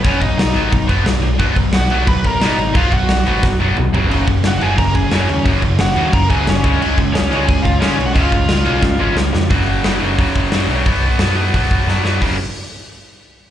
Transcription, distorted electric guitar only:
X:1
M:4/4
L:1/8
Q:1/4=177
K:C#mix
V:1 name="Distorted electric guitar" clef=bass
[B,,F,B,] [B,,F,] [B,,F,] [B,,F,B,] [B,,F,] [B,,F,B,] [B,,F,] [B,,F,] | [B,,F,B,] [B,,F,] [B,,F,] [B,,F,B,] [B,,F,] [B,,F,] [B,,F,B,] [B,,F,] | [B,,F,B,] [B,,F,] [B,,F,] [B,,F,B,] [B,,F,] [B,,F,B,] [B,,F,] [F,,C,F,] | [F,,C,F,] [F,,C,] [F,,C,] [F,,C,F,] [F,,C,] [F,,C,] [F,,C,F,] [F,,C,] |
[F,,C,F,] [F,,C,] [F,,C,] [F,,C,F,] [F,,C,] [F,,C,F,] [F,,C,] [C,G,C] | [C,G,C] [C,G,] [C,G,] [C,G,C] [C,G,] [C,G,] [C,G,C] [C,G,] | [C,G,C] [C,G,] [C,G,] [C,G,C] [C,G,] [C,G,C] [C,G,] [C,G,] | [K:B] [F,,C,F,]2 [F,,C,F,] [F,,C,F,] [F,,C,F,]2 [F,,C,F,] [F,,C,F,] |
[B,,F,B,]2 [B,,F,B,] [B,,F,B,] [B,,F,B,]2 [B,,F,B,] [B,,F,B,] | [F,,C,F,] z6 z |]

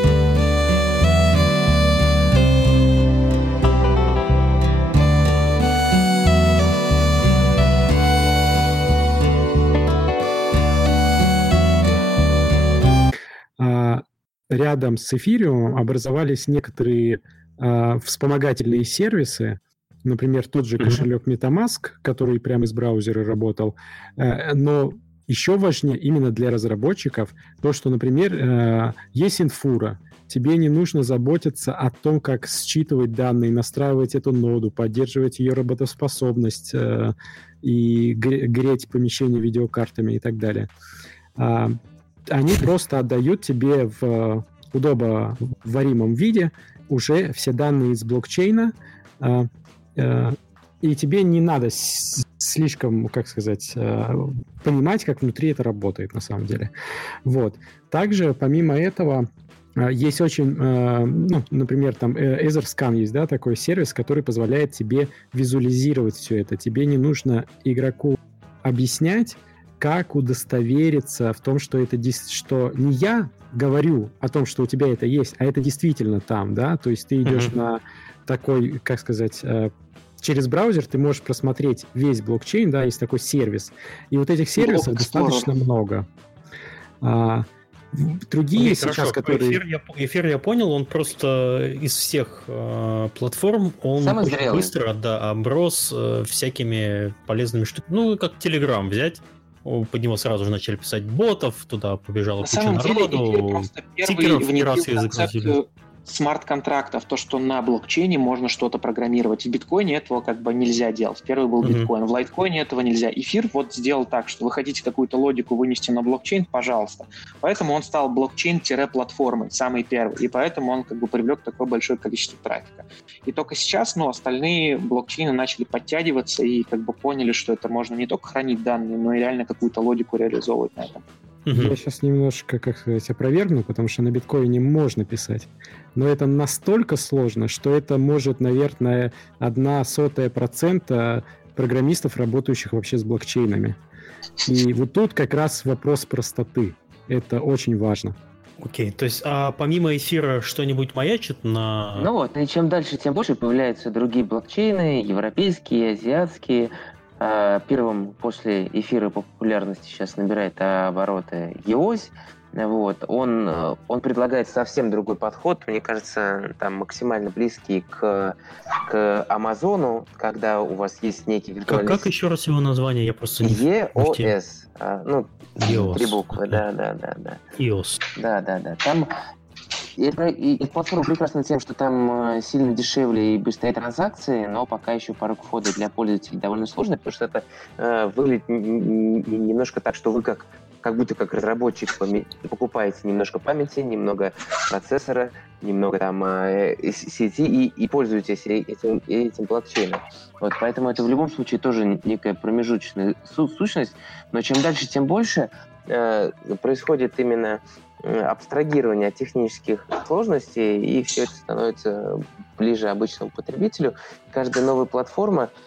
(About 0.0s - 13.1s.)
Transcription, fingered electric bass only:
X:1
M:4/4
L:1/16
Q:"Swing 16ths" 1/4=91
K:Dmix
V:1 name="Fingered electric bass" clef=bass
D,,6 E,,3 z D,,2 D,,2 C,,2 | C,,6 B,,,4 C,,4 D,,2- | D,,6 E,,3 z D,,2 C,,2 C,,2 | D,,6 D,,4 D,,4 z2 |
D,,6 E,,3 z D,,2 D,,2 C,,2 |]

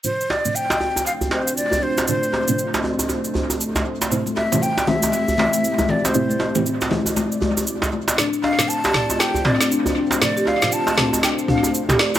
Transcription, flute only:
X:1
M:4/4
L:1/16
Q:"Swing 16ths" 1/4=118
K:Dm
V:1 name="Flute"
c2 d2 g4 f2 c2 d2 c2 | c6 z8 z2 | z2 e2 g2 e8 d c- | c4- c z8 z3 |
d2 f2 a4 g2 d2 z4 | d2 f2 a4 g2 f2 z4 |]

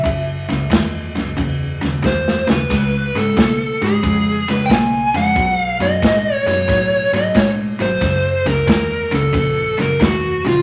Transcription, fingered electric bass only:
X:1
M:4/4
L:1/8
Q:"Swing" 1/4=90
K:F#mix
V:1 name="Fingered electric bass" clef=bass
F,,, C,, E,, C,, E,, D,, E,, D,, | C,, G,, B,, G,, ^E,,2 B,,, E,, | B,,, F,, =A,, F,, A,, G,, A,, G,,, | F,,, C,, E,, C,, A,,,2 E,,, A,,, |]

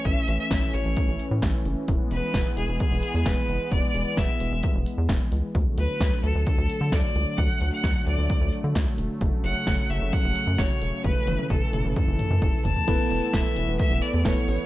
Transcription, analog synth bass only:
X:1
M:4/4
L:1/16
Q:1/4=131
K:Emix
V:1 name="Analog synth bass" clef=bass
A,,, z A,,, z A,,, z A,,, A,,, z A,,, z A,, A,,, z F,,, z | E,,, z E,,, z E,,, z E,,, E,,, z E,,, z E,, E,,, z F,,, z | E,,, z E,,, z E,,, z E,,, E,,, z E,,, z E,, E,,, z C,, z | D,, z D,, z D,, z D,, D,, z D,, z D, D,, z C,, z |
D,, z D,, z D,, z D,, D,, z D,, z D, D,, z E,,, z | F,,, z F,,, z F,,, z F,,, F,,, z F,,, z F,, F,,, z E,,, z | F,,, z F,,, z F,,, z F,,, F,,, z F,,, z F,, F,,, z F,,, z | E,,, z E,,, z E,,, z E,,, E,,, z E,,, z E,, E,,, z A,,, z |]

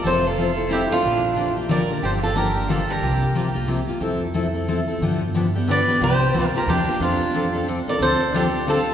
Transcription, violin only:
X:1
M:3/4
L:1/8
Q:"Swing" 1/4=181
K:F
V:1 name="Violin"
A F3 E D- | D3 z B2 | G F G2 F G- | G3 z3 |
z6 | z4 =B2 | G3 G D2 | D4 z B |
[K:Dm] A2 D2 F2 |]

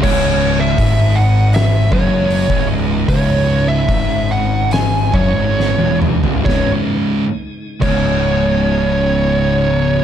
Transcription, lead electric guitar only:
X:1
M:4/4
L:1/16
Q:1/4=72
K:C#m
V:1 name="Lead electric guitar"
c3 e3 f2 e2 c4 z2 | c3 e3 f2 g2 c4 z2 | c z4 z c8- c2 |]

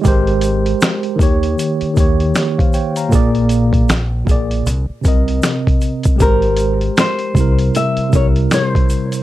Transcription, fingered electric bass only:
X:1
M:4/4
L:1/16
Q:"Swing 16ths" 1/4=78
K:Ab
V:1 name="Fingered electric bass" clef=bass
A,,,4 z2 E,,2 z2 E,,2 z4 | B,,,4 B,,,2 B,,,2 C,, z C,,2 z4 | A,,,4 z2 C,,2 z2 C,,2 z4 |]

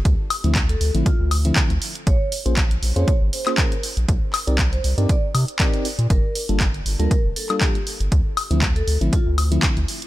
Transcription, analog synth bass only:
X:1
M:4/4
L:1/16
Q:"Swing 16ths" 1/4=119
K:Dphr
V:1 name="Analog synth bass" clef=bass
D,, z2 D,,3 D,, A,,, z D,,3 z D,, z2 | B,,, z2 B,,,3 B,,, F,, z _A,,, z4 z B,,, | C,, z2 C,,3 C,, G,, z2 C, z4 B,, | G,,, z2 G,,,3 G,,, D,, z F,,, z4 z G,,, |
D,, z2 D,,3 D,, A,,, z D,,3 z D,, z2 |]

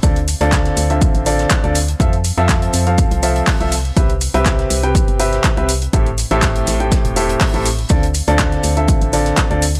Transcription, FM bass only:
X:1
M:4/4
L:1/16
Q:"Swing 16ths" 1/4=122
K:Ddor
V:1 name="FM bass" clef=bass
D,,3 D,,3 D,,3 A,,,3 z D,,3 | F,,3 F,,3 F,,3 C,,3 z C,,3 | C,,3 C,,3 C,,3 G,,,3 z C,,3 | A,,,3 A,,,3 A,,,3 E,,,3 z A,,,3 |
D,,3 D,,3 D,,3 A,,,3 z D,,3 |]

